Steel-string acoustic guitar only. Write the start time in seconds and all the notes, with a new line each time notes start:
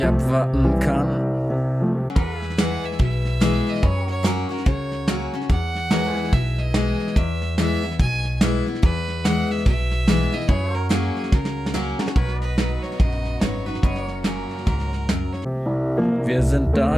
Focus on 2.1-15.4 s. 2.16 E2
2.57 E3 G#3 B3 E4
2.99 B2
3.40 E3 G#3 B3 E4
3.83 F#2
4.23 F#3 A#3 C#4 F#4
4.49 C#4 F#4
4.66 C#3
5.08 F#3 A#3 C#4 F#4
5.34 C#4 F#4
5.49 E2
5.91 E3 G#3 B3 E4
6.33 B2
6.74 E3 G#3 B3 E4
7.17 E2
7.58 E3 G#3 B3 E4
7.83 B3 E4
8.00 B2
8.41 E3 G#3 B3 E4
8.66 B3 E4
8.83 E2
9.25 E3 G#3 B3 E4
9.66 B2
10.08 E3 G#3 B3 E4
10.32 B3 E4
10.49 F#2
10.89 F#3 A#3 C#4 F#4
11.33 C#3
11.74 F#3 A#3 C#4 F#4
11.99 C#4 F#4
12.16 B2
12.58 F#3 B3 D#4 F#4
13.00 F#2
13.41 F#3 B3 D#4 F#4
13.66 D#4 F#4
13.84 F#2
14.25 F#3 A#3 C#4 F#4
14.67 G#2
15.09 F#2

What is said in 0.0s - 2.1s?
abwarten kann.